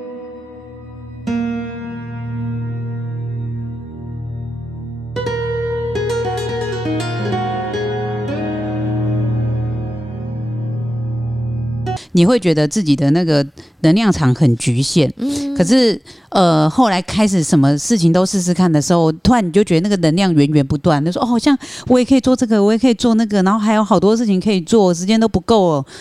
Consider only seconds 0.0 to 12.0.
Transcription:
Already playing: B3
0.00 D#2 A#2
1.27 A#3
5.16 B4
5.26 A#4
5.95 G#4
6.09 A#4
6.25 F#4
6.37 G#4
6.49 A#4
6.61 G#4
6.72 F#4
6.85 D#4
7.00 F4
7.19 G#3
7.25 G#4
7.32 F#4
7.73 G#4
8.28 D#4
9.28 C#4
11.86 F#4

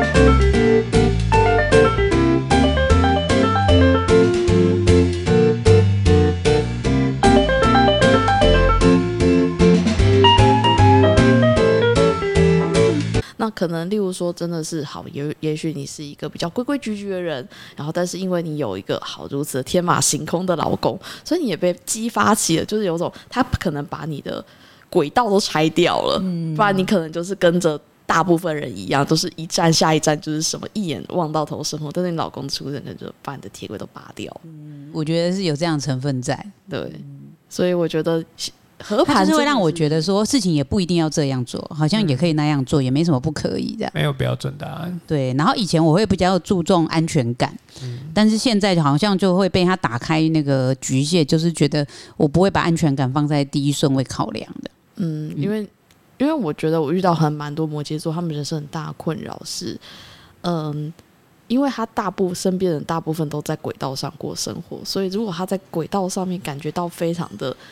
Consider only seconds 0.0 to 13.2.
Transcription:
Already playing: D2
0.02 D5, snare
0.14 C2 C3 F#3 A3 D4 F#4 C5, hi-hat pedal, ride
0.27 A4
0.40 G4, ride
0.53 A#1 D3 G3 A#3 D4 G4 A4, ride
0.93 A1 D3 G3 A#3 D4 A4, hi-hat pedal, ride
1.19 ride
1.32 G1 D3 G3 A#3 D4 A4 A5, ride
1.46 F5
1.58 D5
1.71 A#1 D3 G3 A#3 D4 A4 C5, hi-hat pedal, ride
1.85 A4
1.98 G4, kick
2.11 C2 C3 G3 A#3 E4 G4, ride
2.50 D2 C3 G3 A#3 E4 G4 G5, hi-hat pedal, ride
2.64 D5
2.77 C5
2.89 E2 C3 G3 A#3 E4 G4 A4, ride
3.04 G5
3.16 D5
3.29 G2 C3 G3 A#3 E4 G4 C5, hi-hat pedal, ride
3.43 A4
3.56 G5
3.68 F2 F3 C4 E4 A4 D5, ride
3.81 C5
3.95 A4
4.08 A2 F3 C4 E4 F4 A4, hi-hat pedal, ride
4.22 snare
4.33 muted upright bass stroke, snare, ride
4.47 G2 F3 C4 E4 A4, ride
4.86 F2 F3 C4 E4 A4, hi-hat pedal, ride
5.13 ride
5.26 A#2 D3 F3 A#3 D4 A4, ride
5.65 G2 D3 F3 A#3 D4 A4, hi-hat pedal, ride
6.05 F2 D3 F3 A#3 D4 A4, ride
6.45 A#1 D3 F3 A#3 D4 A4, hi-hat pedal, ride
6.84 C2 C3 G3 A#3 E4 G4, ride
7.23 A1 C3 G3 A#3 E4 G4 G5, hi-hat pedal, ride
7.36 D5
7.49 C5
7.62 A#1 C3 G3 A#3 E4 G4 A4, ride
7.75 G5
7.88 D5
8.01 G1 C3 G3 A#3 E4 G4 C5, hi-hat pedal, ride
8.14 A4
8.28 G5, ride
8.41 F1 F3 C4 E4 A4 D5, ride
8.54 C5
8.69 A4
8.81 A1 F3 C4 E4 F4 A4, hi-hat pedal, ride
9.20 E2 F3 C4 E4 A4, ride
9.59 F2 F3 C4 E4 A4, snare, hi-hat pedal
9.73 snare
9.86 snare
9.99 G2 C3 G3 C4 E4 G4, kick, crash
10.12 snare
10.24 A#5, snare
10.37 A2 C3 G3 C4 E4 G4 G#5, hi-hat pedal, ride
10.63 E3 G3 C4 E4 G4 A#5, ride
10.78 G2 C3 G3 C4 E4 G4 G#5, ride
11.02 E3 G3 C4 E4 G4 D#5
11.17 A#2 C3 G3 C4 E4 G4 C5, hi-hat pedal, ride
11.42 D#5
11.56 A2 E3 G3 C#4 E4 A4 C5, ride
11.82 A#4
11.95 F2 E3 G3 C#4 E4 A4, hi-hat pedal, ride
12.21 G4, muted upright bass stroke
12.35 E2 E3 G3 C#4 E4 A4, ride
12.60 G3 A3 C#4 E4 G4
12.74 A1 E3 G3 C#4 E4 A4, hi-hat pedal, ride
13.00 ride
13.14 G1 D3 F3 B3 D4 G4, ride

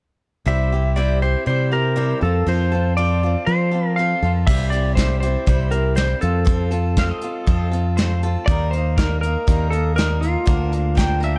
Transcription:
0.46 C2 C3 G3 C4 E4 G4 E5
0.72 C4 E4 G4
0.96 C3 G3 C4 E4 G4 D5
1.22 C4 E4 G4 C5
1.46 C3 G3 C4 E4 G4 C5
1.72 C4 E4 G4 A#4
1.96 C3 G3 C4 E4 G4
2.21 F2 C4 F4 A4
2.46 F2 F3 C4 F4 A4 C5
2.72 C4 F4 A4
2.97 F3 C4 F4 A4 D5
3.23 C4 F4 A4
3.46 F3 C4 F4 A4 C5
3.71 C4 F4 A4
3.96 F3 C4 F4 A4 F5
4.22 F2 C4 F4 A4
4.47 C2 C3 G3 C4 E4 G4 E5, kick, crash
4.70 E4 G4 D5, closed hi-hat
4.74 C4
4.95 G3 C4 E4 C5, kick, snare, closed hi-hat
5.01 G4
5.20 E4 G4 C5, closed hi-hat
5.26 C4
5.46 C2 C3 G3 C4 E4 G4, kick, closed hi-hat
5.71 C4 E4 G4 A#4, closed hi-hat
5.95 G3 C4 E4 G4 C5, snare, closed hi-hat
6.21 F2 F4 A4, closed hi-hat
6.25 C4
6.45 F3 C4 F4 A4, kick, closed hi-hat
6.71 C4 F4 A4, closed hi-hat
6.97 F3 C4 F4 A4 F5, kick, snare, closed hi-hat
7.11 D#5
7.21 C4 F4 A4, closed hi-hat
7.46 F2 F3 C4 F4 A4, kick, closed hi-hat
7.71 C4 F4 A4, closed hi-hat
7.97 F3 C4 F4 A4 C5, snare, closed hi-hat
8.23 C4 F4 A4, closed hi-hat
8.46 D#2 D#3 G3 A#3 D5, kick, closed hi-hat
8.51 D#4 A#4
8.71 A#4 C5, closed hi-hat
8.77 A#3 D#4
8.98 G3 A#3 D#4 A#4, kick, snare, closed hi-hat
9.21 D#4 A#4, closed hi-hat
9.26 A#3
9.47 D#2 D#3 G3 A#3 D#4 A#4, kick, closed hi-hat
9.70 A#3 D#4 A4 A#4, closed hi-hat
9.96 G3 A#3 D#4 A#4, snare, closed hi-hat
10.21 A#3 D#4 F4 A#4, closed hi-hat
10.46 D2 D3 F3 A#3 D4 A#4, kick, closed hi-hat
10.72 A#3 D4 A#4, closed hi-hat
10.95 F3 A#3 D4 A#4 G5, kick, snare, closed hi-hat
11.20 A#3 D4 A#4 E5, closed hi-hat

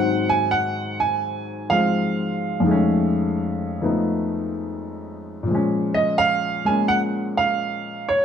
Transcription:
Already playing: G#2 D#3 F#3 C4 F#5
0.29 G#5
0.51 F#5
1.00 G#5
1.70 F3 G#3 C4 F5
2.60 F2 D#3
2.66 G#3 A3
2.71 C#4
3.81 F3 A3 B3 D#4
5.43 A#2
5.47 F3 G#3
5.55 C#4
5.94 D#5
6.18 F5
6.65 G#3 A#3 C#4 G#5
6.88 F#5
7.37 F5
8.09 C#5

